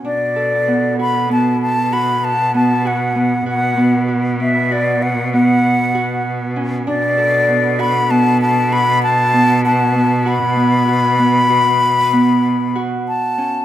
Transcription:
<<
  \new Staff \with { instrumentName = "Flute" } { \time 11/8 \key b \minor \tempo 4 = 97 d''4. b''8 a''8 a''8 b''8 a''8 a''8 fis''4 | fis''4 r8 e''8 d''8 fis''8 fis''2 r8 | d''4. b''8 a''8 a''8 b''8 a''4 a''4 | b''1~ b''8 a''4 | }
  \new Staff \with { instrumentName = "Harp" } { \time 11/8 \key b \minor d'8 a'8 b8 fis'8 b4 fis'4 b8 fis'8 b8 | fis'8 b8 fis'8 b8 fis'4 b4 fis'4 cis'8 | d'8 a'8 b8 fis'8 b4 fis'4 b8 fis'8 b8 | fis'8 b8 fis'8 b8 fis'4 b4 fis'4 cis'8 | }
  \new Staff \with { instrumentName = "Cello" } { \clef bass \time 11/8 \key b \minor b,1~ b,4.~ | b,1~ b,4. | b,1~ b,4.~ | b,1~ b,8 r4 | }
>>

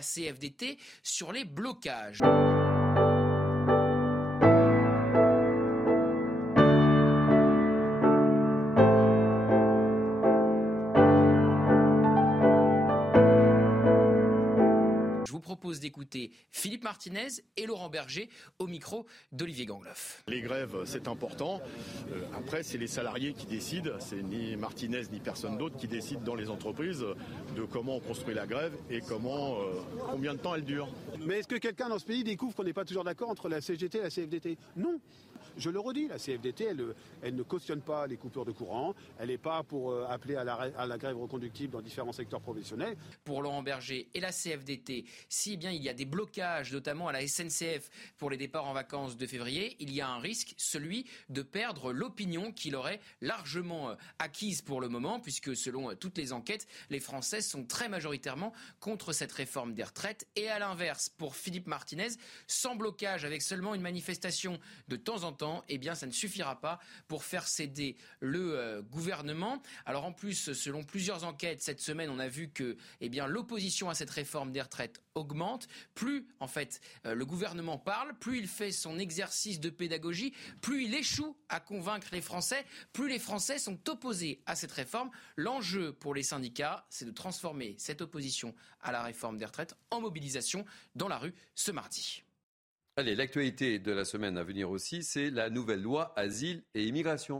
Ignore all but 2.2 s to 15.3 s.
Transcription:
<<
  \new Staff \with { instrumentName = "Upright piano" } { \time 3/4 \key a \dorian \tempo 4 = 83 << { r2. | r2. | r2. | r2. |
r4 \tuplet 3/2 { r8. a''16 g''8 e''4 d''8 } | r2. | } \\ { <b g' a' d''>8 r8 <b g' a' d''>8 r8 <b g' a' d''>8 r8 | <b e' a' e''>8 r8 <b e' a' e''>8 r8 <b e' a' e''>8 r8 | <a d' fis' d''>8 r8 <a d' fis' e''>8 r8 <a d' fis' a'>8 r8 | <a e' g' c''>8 r8 <a e' g' c''>8 r8 <a e' g' c''>8 r8 |
<a d' g' b'>8 r8 <a d' g' b'>8 r8 <a d' g' b'>8 r8 | <a b e' b'>8 r8 <a b e' b'>8 r8 <a b e' g'>8 r8 | } >> }
  \new Staff \with { instrumentName = "Upright piano" } { \clef bass \time 3/4 \key a \dorian <g,, g,>2. | <a,, a,>2. | <d, d>2. | <a,, a,>2. |
<g,, g,>2. | <a,, a,>2. | }
>>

